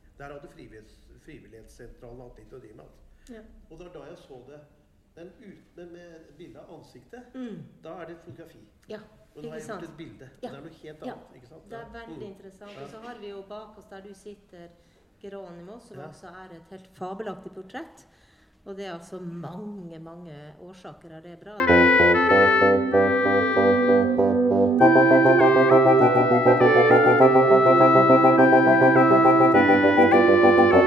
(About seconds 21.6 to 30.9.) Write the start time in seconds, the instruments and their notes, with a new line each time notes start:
21.67 bassoon F2, clarinet C4, french horn A4, oboe B4
21.99 bassoon F2, clarinet C4
22.14 oboe A4
22.29 bassoon G2, clarinet C4, french horn G4, oboe A4
22.61 bassoon G2, clarinet C4
22.92 bassoon G2, clarinet C4, oboe G4, french horn B4
23.23 bassoon G2, clarinet C4
23.40 french horn A4
23.54 bassoon G2, clarinet B3, french horn B4
23.86 bassoon G2, clarinet B3
24.04 french horn C5
24.17 bassoon G2, clarinet B3, french horn B4
24.49 bassoon G2, clarinet B3
24.65 french horn G4
24.80 bassoon C3, french horn E4, clarinet E4, oboe G5, flute G5
24.95 bassoon C3, french horn E4, flute G5
25.10 bassoon C3, french horn C4, flute E5
25.25 bassoon C3, french horn E4, clarinet F4, flute G5
25.40 bassoon C3, french horn E4, clarinet G4, oboe C5, flute G5
25.55 bassoon C3, french horn C4, flute E5
25.70 bassoon C3, french horn E4, oboe E5, flute G5
25.85 bassoon C3, french horn E4, flute G5
25.99 bassoon B2, french horn D4, clarinet B4, flute G5
26.14 bassoon B2, french horn D4, flute G5
26.30 bassoon B2, french horn B3, flute F5
26.45 bassoon B2, french horn D4, clarinet C5, flute G5
26.60 bassoon B2, french horn D4, clarinet A4, oboe D5, flute G5
26.74 bassoon B2, french horn B3, flute F5
26.89 bassoon B2, french horn D4, oboe F5, flute G5
27.04 bassoon B2, french horn D4, flute G5
27.19 bassoon C3, french horn C4, clarinet G4, oboe E5, flute G5
27.33 bassoon C3, french horn C4, flute G5
27.49 bassoon C3, french horn G3, flute E5
27.65 bassoon C3, french horn C4, clarinet F4, flute G5
27.80 bassoon C3, french horn C4, clarinet E4, flute G5
27.94 bassoon C3, french horn G3, flute E5
28.09 bassoon C3, french horn C4, flute G5
28.24 bassoon C3, french horn C4, flute G5
28.37 bassoon C3, french horn C4, oboe G5, flute G5
28.52 bassoon C3, french horn C4, flute G5
28.66 bassoon C3, french horn G3, flute E5
28.81 bassoon C3, french horn C4, flute G5
28.95 bassoon C3, french horn C4, oboe E5, flute G5
29.10 bassoon C3, french horn G3, flute E5
29.24 bassoon C3, french horn C4, flute G5
29.39 bassoon C3, french horn C4, flute G5
29.53 bassoon G2, french horn B3, clarinet D4, oboe B4, flute G5
29.68 bassoon G2, french horn B3, flute G5
29.83 bassoon G2, french horn G3, flute D5
29.96 bassoon G2, french horn B3, clarinet E4, flute G5
30.11 bassoon G2, french horn B3, clarinet F4, oboe D5, flute G5
30.27 bassoon G2, french horn G3, flute D5
30.43 bassoon G2, french horn B3, flute G5
30.57 bassoon G2, french horn B3, flute G5
30.71 bassoon F#2, french horn C4, clarinet F#4, oboe A4, flute D5